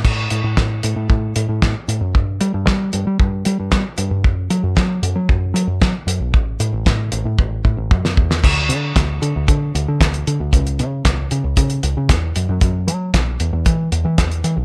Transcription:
<<
  \new Staff \with { instrumentName = "Picked electric bass" } { \clef bass \time 4/4 \key a \mixolydian \tempo 4 = 115 a,8 a,16 a,16 a,8 a,16 a,16 a,8 a,16 a,16 a,16 r16 a,16 fis,16 | g,8 g16 g,16 g8 g,16 g16 g,8 g16 g,16 g16 r16 g,16 g,16 | fis,8 fis16 fis,16 fis8 fis,16 fis16 fis,8 fis16 fis,16 fis16 r16 fis,16 b,,16 | a,,8 a,16 a,,16 a,8 a,,16 a,16 a,,8 a,16 a,,16 fis,8 e,8 |
d,8 d8 d,8 d16 d,16 d8 d,16 d16 d,8 d16 d,16 | cis,8 cis8 cis,8 cis16 cis,16 cis8 cis,16 cis16 e,8 fis,16 fis,16 | fis,8 fis8 b,,8 e,16 e,16 e8 e,16 e16 e,8 e16 b,,16 | }
  \new DrumStaff \with { instrumentName = "Drums" } \drummode { \time 4/4 <cymc bd>8 hh8 <bd sn>8 hh8 bd8 hh8 <bd sn>8 hh8 | bd8 hh8 <bd sn>8 hh8 bd8 hh8 <bd sn>8 hh8 | bd8 hh8 <bd sn>8 hh8 bd8 hh8 <bd sn>8 hh8 | bd8 hh8 <bd sn>8 hh8 bd8 bd8 bd16 sn16 bd16 sn16 |
<cymc bd>8 hh8 <hh bd sn>8 hh8 <hh bd>8 hh8 <hh bd sn>16 hh16 hh8 | <hh bd>16 hh16 hh8 <hh bd sn>8 hh8 <hh bd>16 hh16 hh8 <hh bd sn>8 hh8 | <hh bd>8 hh8 <hh bd sn>8 hh8 <hh bd>8 hh8 <hh bd sn>16 hh16 hh8 | }
>>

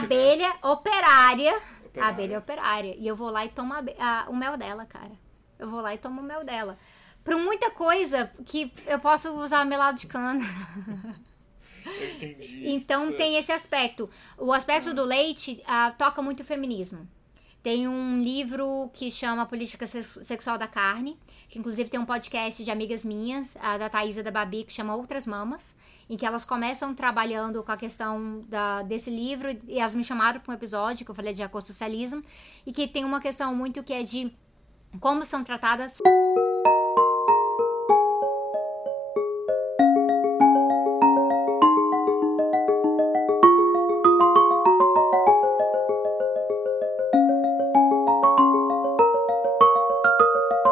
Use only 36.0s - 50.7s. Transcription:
\new Staff \with { instrumentName = "Celesta" } { \time 3/4 \key des \major \tempo 4 = 98 << { ges''4 bes''8 c'''8 bes''4 | aes''2 r4 | f''4 aes''4 bes''4 | c'''2~ c'''8 r8 |
des'''4 ees'''16 c'''16 des'''8 bes''16 c'''16 bes''16 ges''16 | aes''2~ aes''8 r8 | f''4 aes''8 bes''16 des'''16 c'''4 | bes''4 des'''8. f'''16 ees'''8. c'''16 | } \\ { ges'8 bes'8 ees''8 bes'8 aes'8 bes'8 | aes'8 des''8 ees''8 des''8 aes'8 <c'' ees''>8 | des'16 aes'16 f''16 aes'16 des'16 des''16 f''16 aes'16 des'16 des''16 f''16 aes'16 | ees'16 aes'16 ges''16 aes'16 ees'16 ees''16 ges''16 aes'16 ees'16 ees''16 ges''16 aes'16 |
f'16 aes'16 f''16 aes'16 f'16 f''16 aes'16 f''16 ges'16 des''16 ees''16 des''16 | aes'16 c''16 ees''16 c''16 aes'16 ees''16 c''16 ees''16 aes'16 c''16 ees''16 c''16 | des'16 des''16 f''16 des''16 des'16 aes'16 f''16 des''16 des'16 aes'16 f''16 des''16 | bes'16 des''16 f''16 des''16 bes'16 f''16 des''16 f''16 bes'16 des''16 f''16 des''16 | } >> }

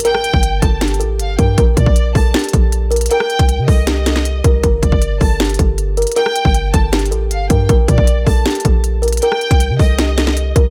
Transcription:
<<
  \new Staff \with { instrumentName = "Violin section" } { \time 4/4 \key g \minor \tempo 4 = 157 g''4. a''8 r4 f''8 g''8 | r8 d''4 a''8 r2 | g''4. ees''2~ ees''8 | r8 d''4 a''8 r2 |
g''4. a''8 r4 f''8 g''8 | r8 d''4 a''8 r2 | g''4. ees''2~ ees''8 | }
  \new Staff \with { instrumentName = "Kalimba" } { \time 4/4 \key g \minor bes'4. a'8 g'8 a'4 bes'8 | bes'4. a'8 g'8 a'4 bes'8 | bes'4. a'8 g'8 a'4 bes'8 | bes'4. a'8 g'8 a'4 bes'8 |
bes'4. a'8 g'8 a'4 bes'8 | bes'4. a'8 g'8 a'4 bes'8 | bes'4. a'8 g'8 a'4 bes'8 | }
  \new Staff \with { instrumentName = "808-style bass" } { \clef bass \time 4/4 \key g \minor r8. g,,8. g,,4 a,,8 g,,8 g,8 | bes,,8 bes,16 bes,,8. bes,,8 r8 bes,,4. | r8. c,8 c16 c,2 c,8 | g,,8 g,,16 g,,8. g,,4 g,,4~ g,,16 r16 |
r8. g,,8. g,,4 a,,8 g,,8 g,8 | bes,,8 bes,16 bes,,8. bes,,8 r8 bes,,4. | r8. c,8 c16 c,2 c,8 | }
  \new DrumStaff \with { instrumentName = "Drums" } \drummode { \time 4/4 hh16 ss16 hh16 bd16 hh8 <hh bd>8 \tuplet 3/2 { <hh sn>16 hh16 hh16 hh16 r16 r16 } hh8 <hh bd>8 | <hh bd>8 <hh bd>16 bd16 hh8 <hho bd>8 <hh sn>32 hh32 hh32 hh32 <hh bd>8 hh8 hh32 hh32 hh32 hh32 | hh16 ss16 hh16 <hh bd>16 hh8 <hho bd>8 <hh sn>8 <hh sn>16 sn16 hh8 <hh bd>8 | <hh bd>8 <hh bd>16 bd16 hh8 <hho bd>8 <hh sn>32 hh32 hh32 hh32 <hh bd>8 hh8 hh32 hh32 hh32 hh32 |
hh16 ss16 hh16 bd16 hh8 <hh bd>8 \tuplet 3/2 { <hh sn>16 hh16 hh16 hh16 r16 r16 } hh8 <hh bd>8 | <hh bd>8 <hh bd>16 bd16 hh8 <hho bd>8 <hh sn>32 hh32 hh32 hh32 <hh bd>8 hh8 hh32 hh32 hh32 hh32 | hh16 ss16 hh16 <hh bd>16 hh8 <hho bd>8 <hh sn>8 <hh sn>16 sn16 hh8 <hh bd>8 | }
>>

